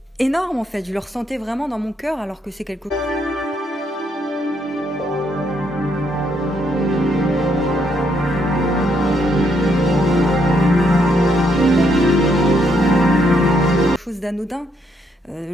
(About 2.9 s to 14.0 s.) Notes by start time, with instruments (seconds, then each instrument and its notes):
Already playing: sub bass A#1, ambient pad D4 E4 G4 D5
3.47 sub bass A#1, ambient pad D3, synth drone A#3
3.62 ambient pad G3
3.83 ambient pad C4
5.00 felt piano C5
5.16 ambient pad F3
5.36 ambient pad A#4
8.55 felt piano F3
11.77 felt piano E4